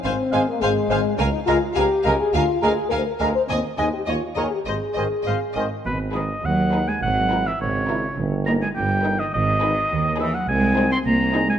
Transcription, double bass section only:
X:1
M:2/4
L:1/8
Q:1/4=104
K:Ab
V:1 name="Double bass section" clef=bass
A,,, A,,, A,,, A,,, | D,, D,, D,, D,, | =D,, D,, D,, D,, | E,, E,, E,, E,, |
A,,, A,,, A,,, A,,, | [K:G#m] G,,,2 D,,2 | G,,,2 G,,,2 | =G,,,2 G,,,2 |
G,,,2 D,,2 | [K:Ab] C,,2 C,,2 |]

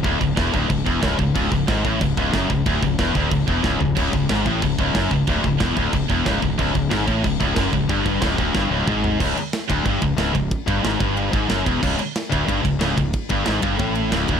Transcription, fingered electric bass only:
X:1
M:4/4
L:1/8
Q:1/4=183
K:C#phr
V:1 name="Fingered electric bass" clef=bass
D,,, C,,, E,,, D,,, C,,, E,,, C,,, C,,, | C,,, C,,, G,,, A,,, C,,, C,,, F,,, C,,, | D,,, C,,, E,,, D,,, C,,, E,,, C,,, C,,, | C,,, C,,, G,,, A,,, C,,, C,,, F,,, C,,, |
D,,, C,,, E,,, D,,, C,,, E,,, C,,, C,,, | C,,, C,,, G,,, A,,, C,,, C,,, F,,, C,,, | =G,,,2 C,,, D,,, G,,, C,,, ^G,,,2 | C,,, z2 D,,, =G,,, C,,, C,,, C,,, |
z =G,,, ^G,,, =G,,,2 ^G,,, F,,, E,,, | C,,, z2 D,,, =G,,, C,,, C,,, C,,, | z =G,,, ^G,,, =G,,, A,,,2 C,,, D,,, |]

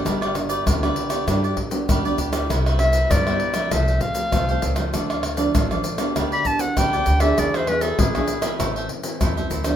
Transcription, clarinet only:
X:1
M:4/4
L:1/16
Q:1/4=98
K:Gmix
V:1 name="Clarinet"
z16 | z2 e2 d4 e2 f6 | z8 z b a ^f g3 e | d c B A ^G4 z8 |]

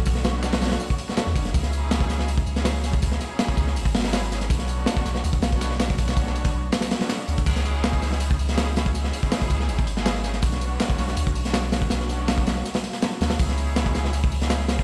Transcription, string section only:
X:1
M:4/4
L:1/16
Q:1/4=162
K:C#phr
V:1 name="String section"
[A,B,CDF]8- [A,B,CDF]2 z [A,B,CDF]3 [A,B,CDF]2 | [B,C^DEG]8- [B,CDEG]2 z [B,CDEG]3 [B,CDEG]2 | [B,C^DEG]8- [B,CDEG]2 z [B,CDEG]3 [B,CDEG]2 | [A,B,CDF]8- [A,B,CDF]2 z [A,B,CDF]3 [A,B,CDF]2 |
[A,B,CDF]8- [A,B,CDF]2 z [A,B,CDF]3 [A,B,CDF]2 | [B,C^DEG]8- [B,CDEG]2 z [B,CDEG]3 [B,CDEG]2 | [B,C^DEG]8- [B,CDEG]2 z [B,CDEG]3 [B,CDEG]2 | [A,B,CDF]8- [A,B,CDF]2 z [A,B,CDF]3 [A,B,CDF]2 |
[A,B,CDF]8- [A,B,CDF]2 z2 [A,B,CDF]2 [A,B,CDF] z | [B,C^DEG]8- [B,CDEG]2 z [B,CDEG]3 [B,CDEG]2 |]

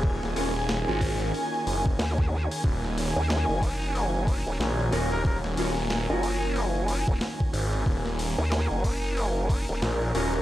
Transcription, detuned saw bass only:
X:1
M:4/4
L:1/16
Q:"Swing 16ths" 1/4=92
K:Ebm
V:1 name="Detuned saw bass" clef=bass
E,,, E,,, E,,,3 A,,,3 z2 G,,,2 z4 | E,,,3 z8 z B,,,2 E,,,2- | E,,, E,,, E,,,3 z8 z A,,,2 | E,,,3 z8 z B,,,2 E,,,2 |]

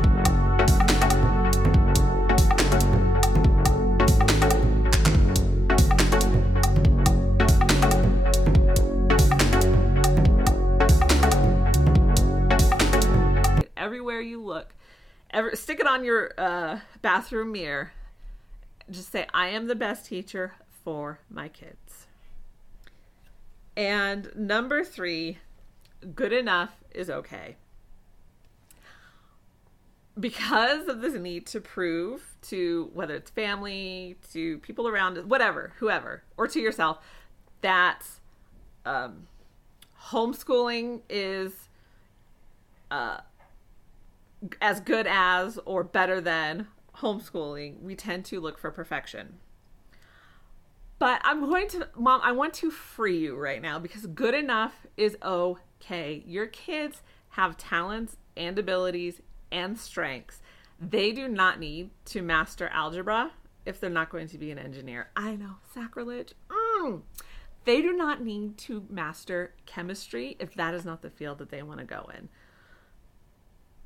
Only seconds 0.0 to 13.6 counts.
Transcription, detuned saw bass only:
X:1
M:4/4
L:1/8
Q:"Swing 16ths" 1/4=141
K:F#m
V:1 name="Detuned saw bass" clef=bass
F,,,3 F,,,4- F,,, | F,,,4 F,,,4 | F,,,3 G,,,4- G,,, | F,,,4 F,,,4 |
F,,,3 F,,,4- F,,, | F,,,4 F,,,4 | F,,,3 C,,2 F,,,2 C,, | F,,,4 F,,,4 |]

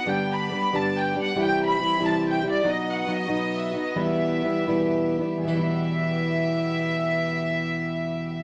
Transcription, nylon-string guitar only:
X:1
M:6/8
L:1/8
Q:3/8=88
K:Em
V:1 name="Nylon-string guitar"
[G,,D,G,B,DG]2 [G,B,DG] [G,,D,G,B,DG]2 [G,B,DG] | [C,E,G,EG]2 [E,G,EG] [C,E,G,EG]2 [G,EG] | [B,,F,B,^DF]2 [F,B,DF] [B,,F,B,DF]2 [B,DF] | [E,,B,,E,G,B,E]2 [E,G,B,E] [E,,B,,E,G,B,E]2 [E,G,B,E] |
[E,,B,,E,G,B,E]6- | [E,,B,,E,G,B,E]6 |]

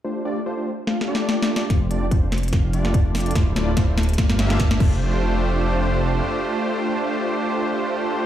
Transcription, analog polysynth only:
X:1
M:4/4
L:1/16
Q:"Swing 16ths" 1/4=145
K:F
V:1 name="Analog polysynth"
[A,DFGc]2 [A,DFGd] z [A,DFGc] [A,DFGc] z2 [A,DFGf]2 [A,DFGd]6 | [A,DFGc]2 [A,DFGd] z [A,DFGc] [A,DFGc] z2 [A,DFGf]2 [A,DFGd]6 | [A,EFc]2 [A,DEFd] z [A,DFc] [A,DEFc] z2 [B,DFGf]2 [B,DFGe]4 [A,DFGc]2- | [A,DFGc]16- |
[A,DFGc]16 |]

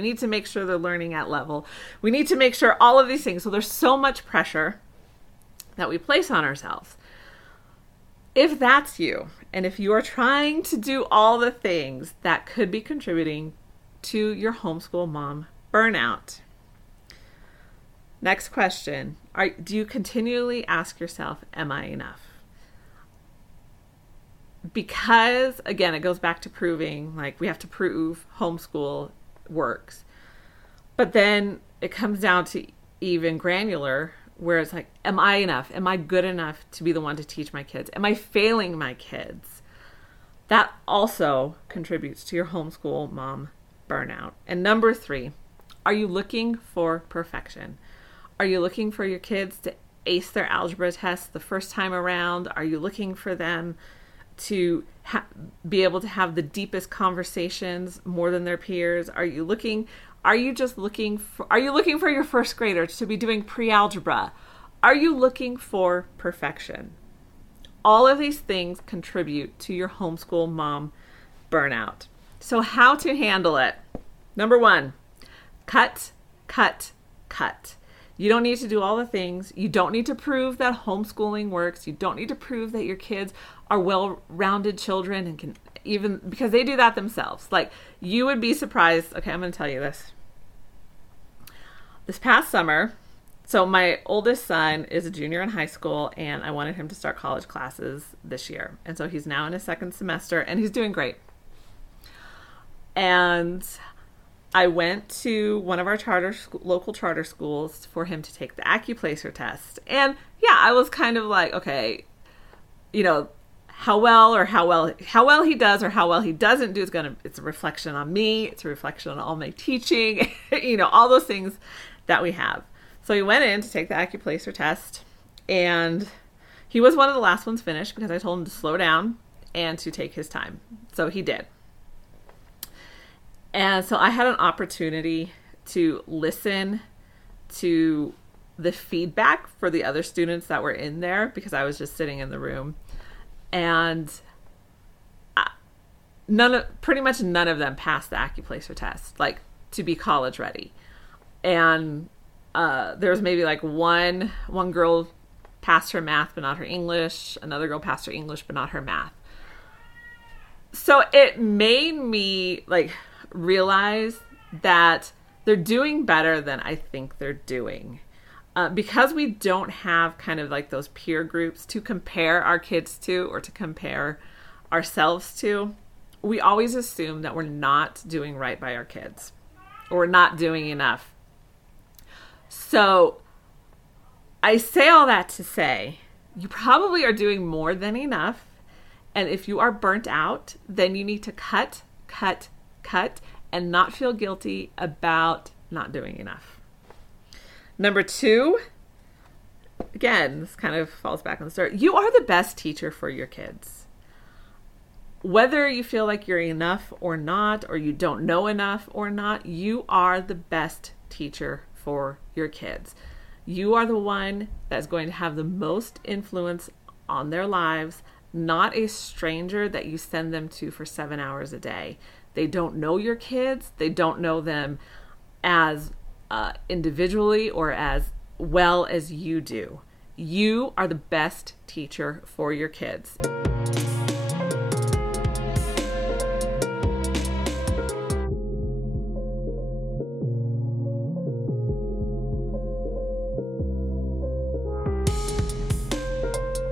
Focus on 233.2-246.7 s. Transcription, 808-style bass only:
X:1
M:4/4
L:1/16
Q:1/4=142
K:Fm
V:1 name="808-style bass" clef=bass
z2 B,,8 F,2 B,,2 B,,2 | F,,,3 F,,,3 F,,,8- F,,,2 | z2 C,,8 C,,2 z2 C,,2 | F,,,2 A,,, F,,,3 F,,,8- F,,,2 |
z2 B,,8 F,2 B,,2 B,,2 | F,,,3 F,,,3 F,,,8- F,,,2 | z2 C,,12 C,,2 | F,,,2 A,,, F,,,3 F,,,8- F,,,2 |]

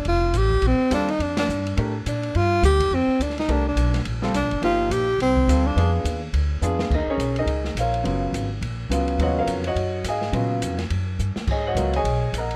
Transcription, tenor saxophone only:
X:1
M:4/4
L:1/8
Q:"Swing" 1/4=210
K:Cdor
V:1 name="Tenor saxophone"
F2 G2 C2 D E | D D3 z2 D2 | F2 G2 C2 D E | D D3 z2 D2 |
F2 G2 C3 D- | D z6 z | [K:Ebm] z8 | z8 |
z8 | z8 | z8 |]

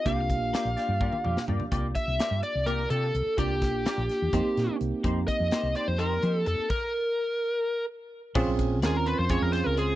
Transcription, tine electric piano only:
X:1
M:7/8
L:1/8
Q:1/4=126
K:Fm
V:1 name="Tine electric piano"
[B,=DFG]6- [B,DFG]- | [B,=DFG]6- [B,DFG] | [B,=DFG]4 [B,CEG]3- | [B,CEG]6- [B,CEG] |
z6 z | [K:Bbm] [CDFA]2 [CDFB]2 [CDFA]3 |]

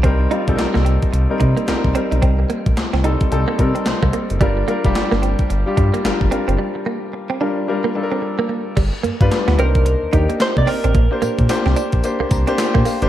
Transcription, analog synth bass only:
X:1
M:4/4
L:1/16
Q:"Swing 16ths" 1/4=110
K:Gphr
V:1 name="Analog synth bass" clef=bass
C,,2 z B,,, C,, C,,2 z C,, z C, z C,, C,, z =B,,, | C,,2 z B,,, C,, C,,2 z C,, z C, z C,, C,, z ^F,,, | G,,,2 z F,,, G,,, G,,,2 z G,,, z G,, z G,,, G,,, z ^F,,, | z16 |
G,,, z G,, G,, z D,, C,,3 E,, E,, z2 C, z =A,,, | B,,, z B,, B,, z C,, z B,,, z C,, C,, z2 B,, z ^F,,, |]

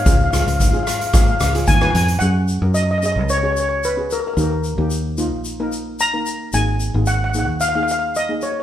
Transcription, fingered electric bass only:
X:1
M:4/4
L:1/16
Q:1/4=111
K:F#
V:1 name="Fingered electric bass" clef=bass
C,,2 C,, C,,2 z4 z C,,2 D,,2 E,,2 | F,,3 F,,4 C,,8 z | D,,3 D,,4 A,,,8 z | G,,,3 G,,,4 D,,8 z |]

